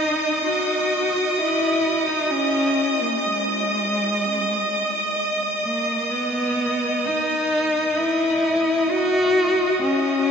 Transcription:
Already playing: D#4 D#5 D#6
0.45 F#4
1.39 E4
2.08 D#4
2.31 C#4
3.01 A#3
3.26 G#3
5.65 A#3
6.10 B3
7.06 D#4
7.97 E4
8.90 F#4
9.82 C#4

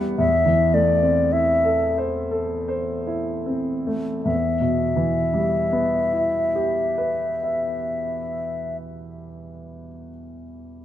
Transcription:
Already playing: E2 G3 B3 E4 G4 B4 E5
0.18 E2 E5
0.46 E3
0.73 A3 D5
1.02 C4
1.32 E4 E5
1.65 A4
1.98 C5
2.31 A4
2.68 C5
3.07 E4
3.46 C4
3.87 A3
4.24 E2 E5
4.60 B2
4.96 E3
5.33 G3
5.72 B3
6.13 E4
6.55 G4
6.98 B4
7.43 E5

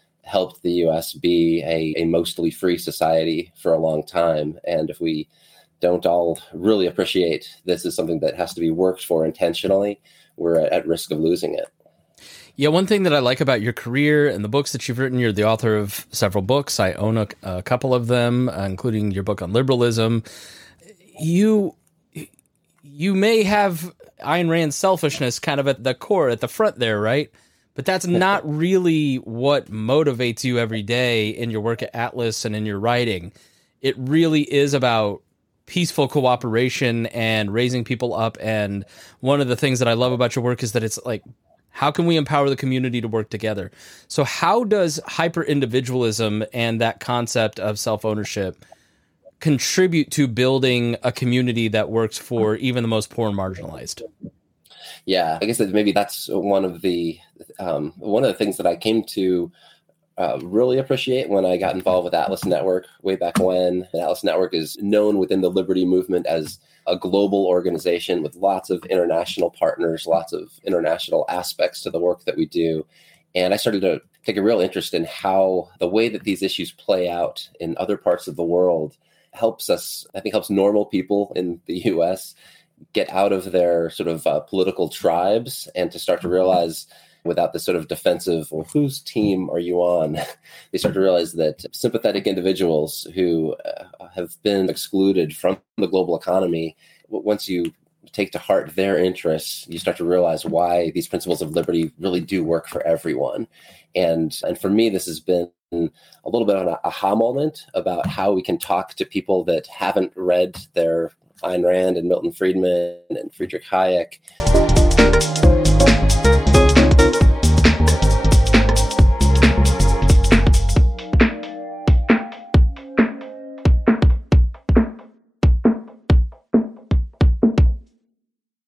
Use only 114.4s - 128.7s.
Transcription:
Already playing: D#3 D4 F4 G4 A#4 D5 F5 G5
114.47 D#1, closed hi-hat, shaker
114.54 D4 F4 G4 D#5, shaker
114.69 D#1, closed hi-hat
114.76 D4 F4 G4 D#5, kick, open hi-hat, shaker
114.91 closed hi-hat, shaker
114.98 D4 F4 G4 A#4 D5, snare, shaker
115.13 A#4, cross-stick, closed hi-hat
115.21 C#4 D#4 G#4, open hi-hat, shaker
115.36 closed hi-hat, shaker
115.43 C#2 D#4 F4 C5 C#5, kick, shaker
115.65 G#1, open hi-hat, shaker
115.80 C4 D#4 F4 C#5, closed hi-hat, shaker
115.88 snare, shaker
116.02 G#1 C6
116.10 open hi-hat, shaker
116.24 C#2 A#4, closed hi-hat, shaker
116.32 shaker
116.47 C#2, open hi-hat
116.54 C4 D#4 F4 G#4 C#5, kick, open hi-hat, shaker
116.69 closed hi-hat, shaker
116.76 C4 D#4 F4 C#5, snare, shaker
116.91 kick, closed hi-hat
116.99 C4 D#4 F4 A#4 C#5, open hi-hat, shaker
117.13 A#4, closed hi-hat, shaker
117.21 G#1 G#3 G4 A#4, kick
117.26 C5
117.36 A#5
117.43 D#2, open hi-hat, shaker
117.57 kick, closed hi-hat, shaker
117.65 snare, shaker
117.80 D#2 G5
117.88 cross-stick, open hi-hat, shaker
118.02 G#1, closed hi-hat, shaker
118.10 shaker
118.24 G#1, closed hi-hat
118.32 kick, open hi-hat, shaker
118.46 closed hi-hat, shaker
118.54 snare, shaker
118.69 cross-stick, closed hi-hat
118.76 open hi-hat, shaker
118.91 closed hi-hat, shaker
118.99 F#1 F#3 C#4 F4 G#4 A#4, kick, shaker
119.06 A#4
119.20 C#2 F5, open hi-hat, shaker
119.35 closed hi-hat, shaker
119.43 snare, shaker
119.58 C#2
119.65 open hi-hat, shaker
119.80 F#1 G#5, closed hi-hat, shaker
119.88 shaker
120.02 F#1, open hi-hat
120.09 kick, open hi-hat, shaker
120.24 closed hi-hat, shaker
120.32 F#1, snare, shaker
120.47 kick, closed hi-hat
120.54 open hi-hat, shaker
120.69 closed hi-hat, shaker
120.76 D#4, kick
120.84 D5
120.99 open hi-hat
121.13 kick
121.21 snare
121.35 G5
121.43 open hi-hat
121.88 kick, open hi-hat
122.10 snare
122.32 C#4, open hi-hat
122.51 C5, kick
122.76 open hi-hat
122.84 D#5
122.99 snare
123.21 open hi-hat
123.58 open hi-hat
123.65 kick, open hi-hat
123.88 snare
124.02 kick
124.10 open hi-hat
124.32 kick
124.54 open hi-hat
124.69 kick
124.77 snare
124.99 open hi-hat
125.43 kick, open hi-hat
125.65 snare
125.88 open hi-hat
126.10 kick
126.32 open hi-hat
126.54 snare
126.76 open hi-hat
126.91 kick
127.13 open hi-hat
127.21 kick, open hi-hat
127.43 snare
127.58 kick
127.65 open hi-hat

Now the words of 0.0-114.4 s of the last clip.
helped the US be a, a mostly free society for a long time. And if we don't all really appreciate this is something that has to be worked for intentionally, we're at, at risk of losing it. Yeah, one thing that I like about your career and the books that you've written, you're the author of several books. I own a, a couple of them, uh, including your book on liberalism. you you may have Ayn Rand's selfishness kind of at the core, at the front there, right? But that's not really what motivates you every day in your work at Atlas and in your writing. It really is about peaceful cooperation and raising people up. And one of the things that I love about your work is that it's like, how can we empower the community to work together? So, how does hyper individualism and that concept of self ownership contribute to building a community that works for even the most poor and marginalized? Yeah, I guess that maybe that's one of the um, one of the things that I came to uh, really appreciate when I got involved with Atlas Network way back when. And Atlas Network is known within the liberty movement as a global organization with lots of international partners, lots of international aspects to the work that we do. And I started to take a real interest in how the way that these issues play out in other parts of the world helps us, I think, helps normal people in the US get out of their sort of uh, political tribes and to start to realize without this sort of defensive, well, whose team are you on? they start to realize that sympathetic individuals who uh, have been excluded from the global economy, once you take to heart their interests, you start to realize why these principles of liberty really do work for everyone. And and for me, this has been a little bit of an aha moment about how we can talk to people that haven't read their Ayn Rand and Milton Friedman and Friedrich Hayek.